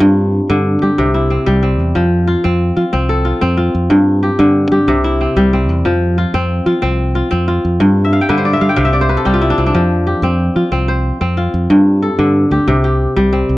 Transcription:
0.00 1.04 G2 medium
0.00 0.39 G2 loud
0.00 1.30 C4 medium
0.00 1.20 F4 medium
0.00 0.51 A4 medium
0.50 0.75 G2 loud
0.50 1.04 D3 medium
0.82 0.89 G3 medium
0.82 2.23 G4 medium
0.98 1.37 C2 medium
0.98 2.01 C3 medium
1.14 2.01 E4 medium
1.30 1.62 C4 medium
1.46 1.79 C2 medium
1.46 2.01 G3 medium
1.63 2.44 C4 medium
1.79 1.92 E2 medium
1.95 2.35 F2 loud
1.95 3.96 F3 medium
2.27 2.76 F4 medium
2.44 2.70 F2 loud
2.44 2.92 C4 medium
2.76 2.83 F3 medium
2.76 3.24 F4 medium
2.93 3.32 C2 medium
2.93 3.41 C4 medium
3.09 4.41 A4 medium
3.25 3.57 F4 medium
3.41 3.68 F2 medium
3.41 5.20 C4 medium
3.57 5.10 F4 medium
3.75 3.87 F2 medium
3.90 4.93 G2 medium
3.90 4.29 G2 loud
4.23 4.71 G4 medium
4.39 4.65 G2 loud
4.39 4.93 D3 medium
4.72 4.78 G3 medium
4.72 6.13 G4 medium
4.87 5.26 C2 medium
4.87 5.90 C3 medium
5.04 5.91 E4 medium
5.21 5.53 C4 medium
5.36 5.69 C2 medium
5.36 5.90 G3 medium
5.53 6.34 C4 medium
5.69 5.82 E2 medium
5.85 6.24 F2 loud
5.85 7.85 F3 medium
6.18 6.66 F4 medium
6.34 6.60 F2 loud
6.34 6.82 C4 medium
6.66 6.73 F3 medium
6.66 7.15 F4 medium
6.82 7.21 C2 loud
6.82 7.30 C4 medium
7.15 7.47 F4 medium
7.31 7.58 F2 loud
7.31 8.35 C4 medium
7.48 8.11 F4 medium
7.65 7.77 F2 medium
7.80 8.82 G2 medium
7.80 8.19 G2 loud
8.04 8.53 E5 medium
8.13 8.59 F5 medium
8.21 8.69 G5 medium
8.29 8.55 G2 loud
8.29 8.82 D3 medium
8.29 8.82 B4 medium
8.38 9.01 C5 medium
8.45 8.93 D5 medium
8.53 8.82 E5 medium
8.61 8.68 G3 loud
8.61 8.76 F5 medium
8.69 9.62 G5 medium
8.76 9.16 C2 medium
8.76 9.80 C3 medium
8.76 9.48 F5 medium
8.85 9.40 E5 medium
8.93 10.04 D5 medium
9.01 10.20 C5 medium
9.09 9.64 B4 medium
9.17 10.49 A4 medium
9.25 9.52 C2 medium
9.25 9.80 G3 medium
9.25 10.06 G4 medium
9.34 10.55 F4 medium
9.42 9.81 E4 medium
9.50 9.66 D4 medium
9.58 9.71 C2 medium
9.58 10.23 C4 medium
9.66 11.34 D4 medium
9.74 10.13 F2 medium
9.74 11.75 F3 medium
10.07 11.48 G4 medium
10.22 10.48 F2 loud
10.22 10.71 C4 medium
10.56 10.63 F3 medium
10.56 11.37 F4 medium
10.72 11.10 C2 medium
10.72 11.20 C4 medium
10.88 12.07 C5 medium
11.21 11.47 F2 medium
11.21 13.01 C4 medium
11.37 12.89 F4 medium
11.54 11.67 F2 medium
11.70 12.08 G2 medium
11.70 12.72 G2 medium
12.02 13.34 A4 medium
12.19 12.44 G2 loud
12.19 12.72 D3 medium
12.51 12.58 D2 medium
12.51 12.84 G4 medium
12.67 13.06 C2 medium
12.67 13.57 C3 medium
12.84 13.57 G4 medium
13.16 13.42 C2 medium
13.16 13.57 G3 medium
13.33 13.57 C4 medium
13.49 13.57 C2 medium

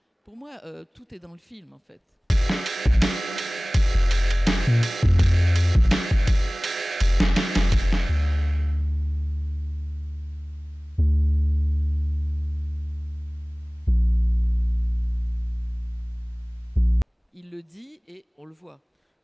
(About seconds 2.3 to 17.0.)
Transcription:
2.30 kick loud
2.30 ride medium
2.50 snare medium
2.66 ride medium
2.86 3.00 A#1 loud
2.86 kick medium
3.02 snare loud
3.02 ride medium
3.38 ride medium
3.74 kick loud
3.74 ride medium
3.94 4.63 F1 medium
4.11 ride medium
4.31 ride soft
4.47 snare loud
4.47 ride medium
4.67 4.81 A#2 loud
4.83 ride medium
5.03 5.71 F2 loud
5.03 kick loud
5.19 kick loud
5.19 ride medium
5.56 ride medium
5.75 5.90 A#1 medium
5.75 kick medium
5.91 snare loud
5.91 ride medium
6.11 kick medium
6.27 kick medium
6.27 ride medium
6.64 ride medium
7.00 7.17 F1 loud
7.00 ride medium
7.20 7.34 F1 loud
7.20 snare loud
7.36 snare loud
7.36 ride medium
7.55 8.05 F1 loud
7.55 snare loud
7.55 ride medium
7.72 kick loud
7.72 ride medium
7.93 snare medium
8.09 10.94 D2 medium
10.98 13.84 D2 medium
13.87 16.73 A#1 medium
16.76 17.02 A#1 medium

